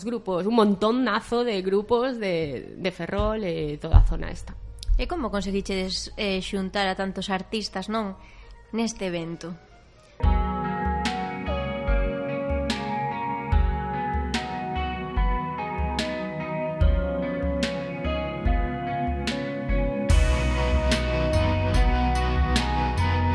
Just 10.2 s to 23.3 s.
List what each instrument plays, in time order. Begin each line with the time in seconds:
Already playing: clean electric guitar B3 D#4 F#4
10.23 ambient pad C#3 G#3 A#3 F#4 A#4, clean electric guitar F#3, soft synth lead G#5, kick, floor tom
10.64 clean electric guitar A#3
10.85 floor tom
11.05 clean electric guitar C#4, soft synth lead F#5, snare
11.46 clean electric guitar G#4, soft synth lead C#5, floor tom
11.87 clean electric guitar A#3, soft synth lead C#5, kick
12.29 clean electric guitar C#4
12.50 floor tom
12.70 clean electric guitar A#3, soft synth lead G#5, snare
13.11 clean electric guitar C#4, soft synth lead A#5
13.52 ambient pad D#3 F#3 B3 B4, clean electric guitar F#3, soft synth lead G#5, kick, floor tom
13.93 clean electric guitar B3
14.14 floor tom
14.34 clean electric guitar D#4, soft synth lead F#5, snare
14.76 clean electric guitar F#4, floor tom
15.17 clean electric guitar B3, soft synth lead B5, kick
15.58 clean electric guitar D#4, soft synth lead G#5
15.78 floor tom
15.99 clean electric guitar B3, soft synth lead D#5, snare
16.40 clean electric guitar D#4, soft synth lead D#5
16.81 ambient pad C#3 G#3 F4, clean electric guitar F3, soft synth lead C#5, kick, floor tom
17.22 clean electric guitar B3
17.43 floor tom
17.63 clean electric guitar C#4, snare
18.04 clean electric guitar G#4, soft synth lead D#5, floor tom
18.45 clean electric guitar B3, soft synth lead F5, kick, floor tom
18.87 clean electric guitar C#4
19.07 floor tom
19.27 clean electric guitar B3, soft synth lead C#5, snare
19.69 clean electric guitar C#4, soft synth lead C#5, kick
20.09 picked electric bass B1, overdriven electric guitar B2 D#3 F#3 B3 D#4 B4, ambient pad D#3 F#3 B3 F#4 B4, clean electric guitar B3 F#4, soft synth lead D#5, kick, floor tom, crash, tambourine
20.50 overdriven electric guitar B3 D#4 B4, clean electric guitar D#4
20.54 overdriven electric guitar F#3
20.71 floor tom
20.91 overdriven electric guitar B2 D#3 F#3 B3 D#4 B4, clean electric guitar F#4, snare, tambourine
21.33 picked electric bass F#1, overdriven electric guitar B3 D#4 B4, clean electric guitar D#4, floor tom, tambourine
21.37 overdriven electric guitar F#3
21.74 picked electric bass B1, overdriven electric guitar F#3 B3 D#4, clean electric guitar B3, soft synth lead F#5, kick, tambourine
21.78 overdriven electric guitar B4
22.15 overdriven electric guitar B3 D#4 B4, clean electric guitar F#4, tambourine
22.19 overdriven electric guitar F#3
22.36 floor tom
22.56 overdriven electric guitar B2 D#3 F#3 B3 D#4 B4, clean electric guitar D#4, soft synth lead G#5, snare, tambourine
22.97 picked electric bass F1, clean electric guitar B3, overdriven electric guitar B3 D#4 B4, soft synth lead A#5, tambourine
23.01 overdriven electric guitar F#3